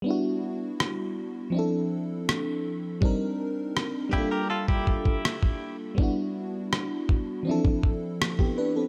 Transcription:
<<
  \new Staff \with { instrumentName = "Clean electric guitar" } { \time 4/4 \key e \phrygian \tempo 4 = 81 r1 | r4. <e' g'>16 <g' bes'>16 <f' a'>16 <e' g'>4. r16 | r1 | }
  \new Staff \with { instrumentName = "FM electric piano" } { \time 4/4 \key e \phrygian << { r1 | r1 | r2. r16 <b g'>16 <d' b'>16 <c' a'>16 | } \\ { <g b d' e' fis'>2 <f c' d' e' a'>2 | <g c' d' ees' bes'>4. <g bes d' f' a'>2~ <g bes d' f' a'>8 | <g b d' e' fis'>2 <e f c' d' e' a'>2 | } >> }
  \new DrumStaff \with { instrumentName = "Drums" } \drummode { \time 4/4 r4 ss4 r4 ss4 | bd4 ss8 bd8 r16 bd16 bd16 bd16 ss16 bd8. | bd4 ss8 bd8 r16 bd16 bd8 ss16 bd8. | }
>>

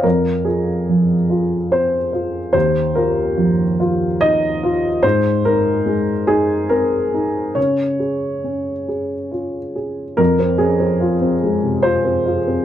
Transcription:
\new Staff \with { instrumentName = "Upright piano" } { \time 3/4 \key f \minor \tempo 4 = 72 << { bes'8 aes'4. c''4 | c''8 bes'4. ees''4 | c''8 bes'4 aes'8 bes'4 | des''2 r4 |
bes'8 aes'4. c''4 | } \\ { f,8 f'8 f8 f'8 c'8 f'8 | ees,8 f'8 f8 f'8 ees'8 f'8 | aes,8 ees'8 aes8 ees'8 c'8 ees'8 | des8 aes'8 des'8 aes'8 f'8 aes'8 |
f,16 c'16 des'16 c'16 f'16 c'16 aes16 c16 f'16 c'16 f'16 c'16 | } >> }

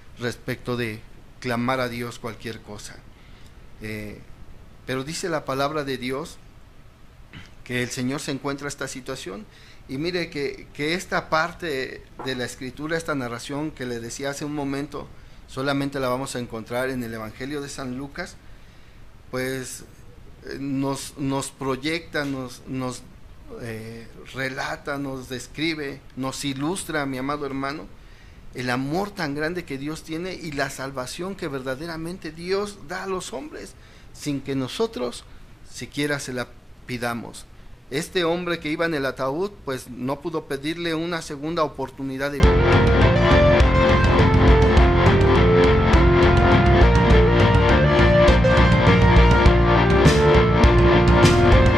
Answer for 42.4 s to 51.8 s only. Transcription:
<<
  \new Staff \with { instrumentName = "Analog synth lead" } { \time 4/4 \key f \major \tempo 4 = 102 a'16 bes'8. c''16 d''8. c''16 c''8. a'8 a'8 | f'8 g'8 a'4 f'4. bes'8 | a'16 bes'8. c''16 d''8. c''16 c''8. bes'8 bes'8 | f'8 g'8 a'4 f'4. c''8 | }
  \new Staff \with { instrumentName = "Overdriven electric guitar" } { \clef bass \time 4/4 \key f \major <f, c f a c'>8 <f, c f a c'>8 <f, c f a c'>8 <f, c f a c'>8 <f, c f a c'>8 <f, c f a c'>8 <f, c f a c'>8 <f, c f a c'>8 | <f, c f a c'>8 <f, c f a c'>8 <f, c f a c'>8 <f, c f a c'>8 <f, c f a c'>8 <f, c f a c'>8 <f, c f a c'>8 <bes, f bes d'>8 | <bes, f bes d'>8 <bes, f bes d'>8 <bes, f bes d'>8 <bes, f bes d'>8 <bes, f bes d'>8 <bes, f bes d'>8 <bes, f bes d'>8 <bes, f bes d'>8 | <bes, f bes d'>8 <bes, f bes d'>8 <bes, f bes d'>8 <bes, f bes d'>8 <bes, f bes d'>8 <bes, f bes d'>8 <bes, f bes d'>8 <bes, f bes d'>8 | }
  \new Staff \with { instrumentName = "Fingered electric bass" } { \clef bass \time 4/4 \key f \major f,,4 bes,,8 f,,8 f,,8 f,,8 f,,4 | f,,4 bes,,8 f,,8 f,,8 f,,8 c,8 bes,,8 | bes,,4 d,8 bes,,8 bes,,8 bes,,8 bes,,4 | bes,,4 d,8 bes,,8 bes,,8 bes,,8 e,,4 | }
  \new DrumStaff \with { instrumentName = "Drums" } \drummode { \time 4/4 <bd tomfh>8 toml16 tomfh16 tomfh8 tomfh8 <bd tomfh>8 tomfh16 tomfh16 toml16 tomfh16 bd16 tomfh16 | <bd tomfh>8 toml16 tomfh16 tomfh8 tomfh8 <bd tomfh>8 tomfh16 tomfh16 toml16 tomfh16 bd16 tomfh16 | <bd tomfh>8 toml16 tomfh16 tomfh8 tomfh8 <bd tomfh>8 tomfh16 tomfh16 toml16 tomfh16 bd16 tomfh16 | <bd tomfh>8. tomfh16 <sn tomfh>8 tomfh8 <bd tomfh>16 tomfh8 tomfh16 <sn toml>8 <bd toml>16 tomfh16 | }
>>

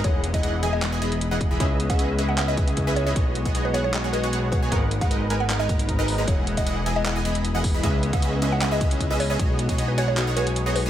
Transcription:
<<
  \new Staff \with { instrumentName = "Synth pluck" } { \time 4/4 \key b \major \tempo 4 = 154 cis''8 r16 dis''8 r8 dis''4 r4 r16 | r8. fis''8 r8 fis''16 fis''16 dis''8 r8. cis''16 cis''16 | r4 r16 b'16 cis''16 cis''16 r8 b'8 r8 b'8 | r8. fis''8 r8 fis''16 fis''16 dis''8 r4 r16 |
cis''8 r16 dis''8 r8 dis''4 r4 r16 | r8. fis''8 r8 fis''16 fis''16 dis''8 r8. cis''16 cis''16 | r4 r16 b'16 cis''16 cis''16 r8 b'8 r8 b'8 | }
  \new Staff \with { instrumentName = "Supersaw synth" } { \time 4/4 \key b \major <e e' gis' dis'' fis''>8. <e e' gis' dis'' fis''>16 <e e' gis' dis'' fis''>8 <e e' gis' dis'' gis''>8 <e e' gis' dis'' fis''>16 <e e' gis' dis'' gis''>16 <e e' gis' dis'' b''>8. <e e' gis' dis'' fis''>8 <e e' gis' dis'' b''>16 | <cis' gis' b' dis'' e''>8. <cis' gis' b' dis'' e''>16 <cis' gis' b' dis'' e''>8 <cis' gis' b' dis'' e''>8 <cis' gis' b' dis'' e''>16 <cis' gis' b' dis'' e''>16 <cis' gis' b' dis'' e''>8. <cis' gis' b' dis'' e''>8 <cis' gis' b' dis'' e''>16 | <b fis' gis' cis'' dis''>8. <b fis' gis' cis'' dis''>16 <b fis' gis' cis'' dis''>8 <b fis' gis' cis'' fis''>8 <b fis' gis' cis'' dis''>16 <b fis' gis' cis'' fis''>16 <b fis' gis' cis'' dis''>16 <b fis' gis' cis'' fis''>16 <b fis' gis' cis'' fis''>8 <b fis' gis' cis'' fis''>16 <b fis' gis' cis'' gis''>16 | <gis dis' ais' b' fis''>8. <gis dis' ais' b' fis''>16 <gis dis' ais' b' dis''>8 <gis dis' ais' b' gis''>8 <gis dis' ais' b' fis''>16 <gis dis' ais' b' gis''>16 <gis dis' ais' b' ais''>8. <gis dis' ais' b' dis''>8 <gis dis' ais' b' ais''>16 |
<e e' fis''>8. <e e' gis' dis'' fis''>16 <e e' gis' dis'' fis''>8 <e e' gis' dis'' gis''>8 <e e' gis' dis'' fis''>16 <e e' gis' dis'' gis''>16 <e e' gis' dis'' b''>8. <e e' gis' dis'' fis''>8 <e e' gis' dis'' b''>16 | <cis' gis' b' dis'' e''>8. <cis' gis' b' dis'' e''>16 <cis' gis' b' dis'' e''>8 <cis' gis' b' dis'' e''>8 <cis' gis' b' dis'' e''>16 <cis' gis' b' dis'' e''>16 <cis' gis' b' dis'' e''>8. <cis' gis' b' dis'' e''>8 <cis' gis' b' dis'' e''>16 | <b fis' gis' cis'' dis''>8. <b fis' gis' cis'' dis''>16 <b fis' gis' cis'' dis''>8 <b fis' gis' cis'' fis''>8 <b fis' gis' cis'' dis''>16 <b fis' gis' cis'' fis''>16 <b fis' gis' cis'' gis''>8. <b fis' gis' cis'' dis''>8 <b fis' gis' cis'' gis''>16 | }
  \new Staff \with { instrumentName = "Harp" } { \time 4/4 \key b \major gis16 r16 b16 dis'16 e'16 r16 dis'16 b16 gis16 r16 b16 dis'16 e'16 r16 dis'16 b16 | gis16 r16 b16 cis'16 e'16 r16 cis'16 b16 gis16 r16 b16 cis'16 e'16 r16 cis'16 b16 | gis16 r16 b16 cis'16 dis'16 r16 cis'16 b16 gis16 r16 b16 cis'16 dis'16 r16 cis'16 b16 | gis16 r16 ais16 b16 dis'16 r16 b16 ais16 gis16 r16 ais16 b16 dis'16 r16 b16 ais16 |
gis16 r16 b16 dis'16 e'16 r16 dis'16 b16 gis16 r16 b16 dis'16 e'16 r16 dis'16 b16 | gis16 r16 b16 cis'16 e'16 r16 cis'16 b16 gis16 r16 b16 cis'16 e'16 r16 cis'16 b16 | gis16 r16 b16 cis'16 dis'16 r16 cis'16 b16 gis16 r16 b16 cis'16 dis'16 r16 cis'16 b16 | }
  \new Staff \with { instrumentName = "Analog synth bass" } { \clef bass \time 4/4 \key b \major e,,1 | cis,1 | b,,1 | gis,,1 |
e,,1 | cis,1 | b,,1 | }
  \new DrumStaff \with { instrumentName = "Drums" } \drummode { \time 4/4 <hh bd>8 hh16 <hh bd>16 hh8 hh8 <hc hh>8 hh16 hh16 hh8 <hh bd>8 | <hh bd>8 hh16 <hh bd>16 hh8 hh8 <hc hh>8 <hh bd>16 hh16 <hh bd>8 hh8 | <hh bd>8 hh16 <hh bd>16 hh8 hh8 <hc hh>8 hh16 hh16 hh8 <hh bd>8 | <hh bd>8 hh16 <hh bd>16 hh8 hh8 <hc hh>8 <hh bd>16 hh16 <hh bd>8 hho8 |
<hh bd>8 hh16 <hh bd>16 hh8 hh8 <hc hh>8 hh16 hh16 hh8 <hho bd>8 | <hh bd>8 hh16 <hh bd>16 hh8 hh8 <hc hh>8 <hh bd>16 hh16 <hh bd>8 hho8 | <hh bd>8 hh16 <hh bd>16 hh8 hh8 <hc hh>8 hh16 hh16 hh8 hho8 | }
>>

